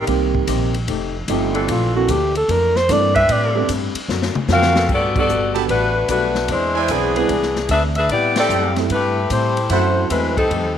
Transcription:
0.06 upright bass C2, hollow-body jazz guitar C3 A#3 D#4 G4, grand piano D#3 G3 A#3 C4 G4, kick, ride
0.35 kick
0.47 upright bass A#1, hollow-body jazz guitar C3 A#3 D#4 G4, kick, hi-hat pedal, ride
0.74 ride
0.87 upright bass F1, hollow-body jazz guitar F3 A3 D#4 G4, kick, ride
1.28 upright bass G1, grand piano F3 A3 C4 D#4 G4, hollow-body jazz guitar F3 A3 D#4 G4, kick, hi-hat pedal, ride
1.53 saxophone section E3 C4 D4 A4, ride
1.68 upright bass A#1, hollow-body jazz guitar A#2 E3 A3 D4, alto saxophone F4, kick, ride
1.95 grand piano E3 A#3 C4 D4 A4, alto saxophone F#4
2.08 upright bass D2, hollow-body jazz guitar A#2 E3 A3 D4, alto saxophone G4, kick, hi-hat pedal, ride
2.35 alto saxophone A4, ride
2.48 upright bass F2, hollow-body jazz guitar A#2 E3 A3 D4, alto saxophone A#4, kick, ride
2.76 alto saxophone C5, snare
2.89 upright bass G2, hollow-body jazz guitar A#2 E3 A3 D4, grand piano E3 A#3 C4 D4 A4, alto saxophone D5, kick, snare, hi-hat pedal, ride
3.13 saxophone section G3 C4 D4 B4, alto saxophone E5, kick, ride
3.29 hollow-body jazz guitar A2 G3 C4 D4, upright bass A2, alto saxophone D5, kick, ride
3.55 grand piano G3 B3 C4 D4 A4
3.68 upright bass G2, hollow-body jazz guitar A2 G3 C4 D4, kick, hi-hat pedal, ride
3.95 muted upright bass stroke, ride
4.08 upright bass F#2, hollow-body jazz guitar D3 C4 F#4 A#4, snare
4.22 snare
4.35 muted upright bass stroke, mid tom
4.48 upright bass F2, hollow-body jazz guitar D3 C4 F#4 A#4, grand piano F#3 C4 D4 F4 A#4, snare, hi-hat pedal
4.52 saxophone section C4 F#4 A#4 F5
4.62 snare
4.75 saxophone section G3 B3 F#4 A4, snare
4.89 upright bass G2, hollow-body jazz guitar G3 B3 F#4 A4, kick, crash
4.93 saxophone section B3 F#4 A4 D5
5.16 grand piano G3 B3 D4 F#4 A4, saxophone section B3 F#4 A4 D5, kick, crash
5.28 upright bass G1, hollow-body jazz guitar G3 B3 F#4 A4, hi-hat pedal
5.55 grand piano G3 B3 D4 F#4 A4, trumpet section G4 B4 F#5 A5, ride
5.68 upright bass A1, hollow-body jazz guitar G3 B3 F#4 A4, saxophone section A3 D4 F#4 B4, kick, ride
6.08 upright bass B1, hollow-body jazz guitar G3 B3 F#4 A4, saxophone section A3 D4 F#4 B4, kick, hi-hat pedal, ride
6.35 snare
6.48 upright bass E2, hollow-body jazz guitar E3 C4 D4 G#4, saxophone section G#3 D4 E4 C5, kick, ride
6.75 trumpet section E4 C5 D5 G#5
6.88 upright bass B1, hollow-body jazz guitar E3 C4 D4 G#4, saxophone section E3 B3 D4 G#4, kick, hi-hat pedal, ride
7.16 saxophone section E3 B3 D4 G#4, grand piano G#3 C4 D4 E4 B4, ride
7.29 upright bass C2, hollow-body jazz guitar E3 C4 D4 G#4, kick, ride
7.42 snare
7.56 snare
7.69 upright bass D2, hollow-body jazz guitar E3 C4 D4 G#4, saxophone section D4 G#4 B4 E5, kick, hi-hat pedal, ride
7.95 saxophone section D4 G#4 B4 E5, ride
8.09 upright bass A2, hollow-body jazz guitar A2 G3 C4 E4, saxophone section B3 E4 G4 D5, kick, ride
8.36 saxophone section C4 G4 A4 D5, trumpet section E4 A4 C5 G5, snare, ride
8.49 upright bass F#2, hollow-body jazz guitar A2 G3 C4 E4, hi-hat pedal
8.76 grand piano G3 A3 C4 E4 A4, snare, ride
8.90 upright bass G2, hollow-body jazz guitar A2 G3 C4 E4, saxophone section A3 E4 G4 B4, kick, ride
9.30 hollow-body jazz guitar A2 G3 C4 E4, upright bass A2, saxophone section A3 E4 G4 C5, kick, hi-hat pedal, ride
9.57 ride
9.70 upright bass F#2, hollow-body jazz guitar F#2 E3 A3 C4, grand piano F#3 A3 C4 E4 A4, saxophone section A3 E4 F#4 C5, trumpet section E4 A4 C5 F#5, kick, ride
10.09 upright bass E2, hollow-body jazz guitar F#2 E3 A3 C4, saxophone section G#3 C4 E4 A4 B4, kick, hi-hat pedal, ride
10.37 saxophone section G3 C4 D#4 A4, kick, ride
10.50 upright bass F2, hollow-body jazz guitar F3 A3 D#4 G4, kick, ride
10.63 upright bass D#2

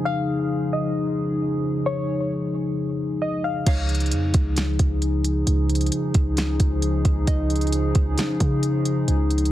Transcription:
Already playing: analog synth pad C#3 F3 D#4 G#4, five-string banjo C#4 F4
0.05 synth pluck F5, five-string banjo F5
0.73 synth pluck D#5
1.86 synth pluck C#5
3.22 synth pluck D#5
3.44 synth pluck F5
3.66 808-style bass C#2, analog synth pad C#3 F3 D#4 G#4, five-string banjo D#4 C#5 F5, kick, closed hi-hat, crash
3.89 closed hi-hat
3.95 closed hi-hat
4.00 closed hi-hat
4.06 closed hi-hat
4.11 808-style bass F2, closed hi-hat
4.34 808-style bass C#2, kick, closed hi-hat
4.56 snare, closed hi-hat
4.79 808-style bass C#2, kick, closed hi-hat
5.02 closed hi-hat
5.24 closed hi-hat
5.47 808-style bass C#2, closed hi-hat
5.70 closed hi-hat
5.75 closed hi-hat
5.81 closed hi-hat
5.86 closed hi-hat
5.92 closed hi-hat
6.14 808-style bass C#2, kick, closed hi-hat
6.37 snare, closed hi-hat
6.60 808-style bass C#2, kick, closed hi-hat
6.82 closed hi-hat
7.05 808-style bass C#2, kick, closed hi-hat
7.27 808-style bass C#2, five-string banjo D#5, kick, closed hi-hat
7.50 closed hi-hat
7.56 closed hi-hat
7.61 closed hi-hat
7.67 closed hi-hat
7.72 closed hi-hat
7.95 808-style bass C#2, kick, closed hi-hat
8.18 snare, closed hi-hat
8.40 808-style bass C#3, kick, closed hi-hat
8.63 closed hi-hat
8.85 closed hi-hat
9.08 808-style bass C#2, closed hi-hat
9.31 closed hi-hat
9.38 closed hi-hat
9.45 closed hi-hat

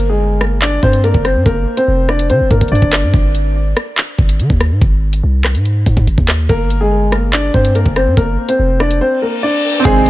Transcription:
Already playing: 808-style bass G1
0.09 grand piano G#3 G#4
0.41 grand piano A#3 A#4, cross-stick, closed hi-hat
0.62 grand piano D4 D5, clap
0.83 808-style bass G2, grand piano C4 C5, kick
0.93 closed hi-hat
1.04 grand piano A#3 A#4, closed hi-hat
1.14 808-style bass G1, kick
1.25 grand piano C4 C5, cross-stick, closed hi-hat
1.35 808-style bass G2
1.46 808-style bass G1, grand piano A#3 A#4, kick, closed hi-hat
1.77 grand piano C4 C5, closed hi-hat
1.88 808-style bass F1
2.09 grand piano D4 D5, cross-stick
2.19 closed hi-hat
2.30 808-style bass D3, grand piano C4 C5, closed hi-hat
2.40 808-style bass F1
2.51 808-style bass G2, grand piano A#3 A#4, kick, closed hi-hat
2.61 808-style bass G1, kick, closed hi-hat
2.68 808-style bass G2, grand piano D5, closed hi-hat
2.72 grand piano D4, closed hi-hat
2.82 808-style bass G1, kick
2.93 cross-stick, clap, closed hi-hat
3.03 808-style bass G2
3.14 808-style bass G#1, kick, closed hi-hat
3.35 closed hi-hat
3.77 cross-stick, closed hi-hat
3.98 clap
4.18 808-style bass G#1, kick
4.29 closed hi-hat
4.40 808-style bass D#3, closed hi-hat
4.50 808-style bass D#2, kick
4.61 cross-stick, closed hi-hat
4.71 808-style bass G#2
4.82 808-style bass G#1, kick, closed hi-hat
5.13 closed hi-hat
5.23 808-style bass C2
5.44 cross-stick, clap
5.55 808-style bass G#2, closed hi-hat
5.65 closed hi-hat
5.86 808-style bass G#2, kick, closed hi-hat
5.97 808-style bass G#2, kick, closed hi-hat
6.07 808-style bass G#1, closed hi-hat
6.18 808-style bass D#2, kick
6.28 cross-stick, clap, closed hi-hat
6.49 808-style bass G1, grand piano A#3 A#4, kick, closed hi-hat
6.70 closed hi-hat
6.81 grand piano G#3 G#4
7.12 grand piano A#3 A#4, cross-stick, closed hi-hat
7.33 grand piano D4 D5, clap
7.54 808-style bass G2, grand piano C4 C5, kick
7.65 closed hi-hat
7.75 grand piano A#3 A#4, closed hi-hat
7.86 808-style bass G1, kick
7.96 grand piano C4 C5, cross-stick, closed hi-hat
8.07 808-style bass G2
8.17 808-style bass G1, grand piano A#3 A#4, kick, closed hi-hat
8.49 grand piano C4 C5, closed hi-hat
8.59 808-style bass F1
8.80 grand piano D4 D5, cross-stick
8.91 closed hi-hat
9.01 grand piano C4 C5, reverse cymbal
9.22 grand piano A#3 A#4
9.43 grand piano D4 D5
9.80 felt piano C4
9.85 808-style bass G#1, string section C3 D#3 C4, grand piano G#3 G#4, felt piano C5, kick, closed hi-hat, crash, impact
10.06 closed hi-hat

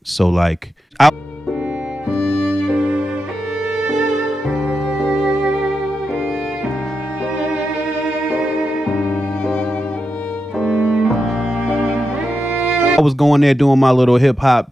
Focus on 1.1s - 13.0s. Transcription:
Already playing: grand piano D2 D4 F#4 A4, violin A#4
1.47 cello C4, grand piano D4 F#4 A4
2.07 grand piano G2, cello D4, violin D5
2.67 grand piano D4 G4 A#4, violin C5
3.28 cello A4, violin A#4
3.88 grand piano D4 G4 A#4, violin C5
4.44 grand piano D2, cello G4
4.99 grand piano D4 G4 A#4
5.53 violin A#4
6.09 grand piano D4 G4 A#4, cello F4, violin A4
6.63 grand piano C2, cello D#4, violin G4
7.20 grand piano D#4 G4 C5
7.74 violin A#4
8.30 grand piano D#4 G4 C5, violin A4
8.85 grand piano G2, violin G4
9.44 grand piano D#4 G4 C5
9.96 violin A#4
10.51 cello A3, grand piano D#4 G4 C5, violin A4
11.05 cello A#3, violin G4
11.10 grand piano A#1
11.68 grand piano D4 G4 D5
12.21 cello F4, violin A#4
12.78 violin A4
12.83 grand piano D4 G4 D5

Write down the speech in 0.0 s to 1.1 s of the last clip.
So like I